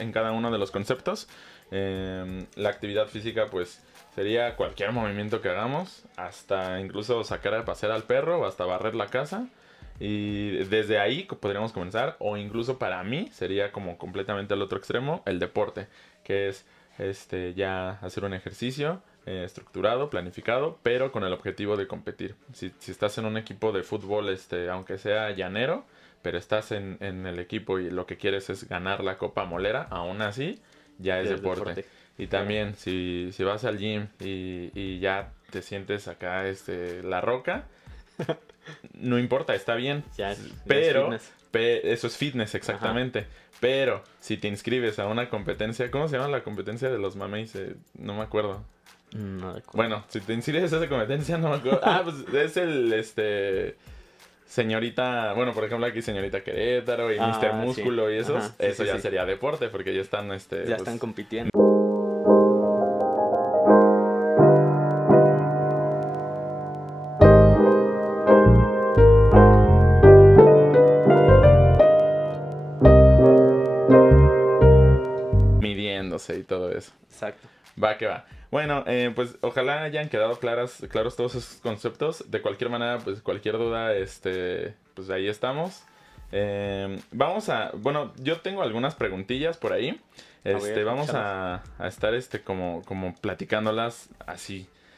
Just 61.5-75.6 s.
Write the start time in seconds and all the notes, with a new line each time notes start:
61.54 G#3 D#4 G4 A#4
61.59 C5
62.24 G#3 D#4 G4 A#4
62.29 C5
62.62 A#4 D#5
62.81 C5 F5
63.00 C5 G5
63.17 D#5 G#5
63.32 C5 F5
63.53 A#4 D#5
63.65 G#3 D#4 F#4 A#4
63.70 C5
64.37 D3 G3 F4 A#4
64.42 D#5
64.47 B4
65.08 D3 G3 F4 B4
65.12 D#5
67.19 G#1 G#3 D#4 G4 A#4 D#5
67.24 C5
67.55 G#3 D#4 G4 A#4
67.60 B4
67.66 C5
68.26 G#3 D#4 G4 A#4 C5
68.31 C5
68.46 A#1
68.97 G#1 A#4
69.32 G#1 G#3 D#4 F#4 A#4
69.36 C5
69.68 F1
70.02 G1 G3 D4 F4 G4 B4
70.07 D#5
70.35 D3 G3 F4 A4 B4
70.40 C5
70.47 D#5
70.74 B4
71.05 D3 G3 F4 A#4
71.10 F5
71.15 B4
71.28 G1 C5
71.43 F1 D5
71.79 D#5
72.81 C2 C3 C4 G4 A#4 D#5
72.86 D#5
73.18 C3 C4 G4 A#4
73.24 C#5
73.30 D#5
73.88 C3 C4 G4 A#4 C5
73.93 D#5
74.11 C#2
74.61 C2 A#4
75.33 G1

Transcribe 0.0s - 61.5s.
en cada uno de los conceptos. Eh, la actividad física, pues, sería cualquier movimiento que hagamos, hasta incluso sacar a pasear al perro hasta barrer la casa. Y desde ahí podríamos comenzar, o incluso para mí sería como completamente al otro extremo, el deporte, que es este ya hacer un ejercicio eh, estructurado, planificado, pero con el objetivo de competir. Si, si estás en un equipo de fútbol, este, aunque sea llanero, pero estás en, en el equipo y lo que quieres es ganar la Copa Molera, aún así ya es Ya es deporte. deporte. Y también si, si vas al gym y, y ya te sientes acá este, la roca, no importa, está bien. Ya es- es pero pe- eso es fitness, exactamente. Pero si te inscribes a una competencia, ¿cómo se llama la competencia de los mameis? Eh, no me acuerdo. No recuerdo. Bueno, si te inscribes a esa competencia, no me acuerdo. Ah, pues es el, este... Señorita, bueno, por ejemplo aquí señorita Querétaro y Ah, Mr. sí. Músculo y esos, Ajá, sí, eso sí, ya sería deporte porque ya están, este, ya pues, están compitiendo.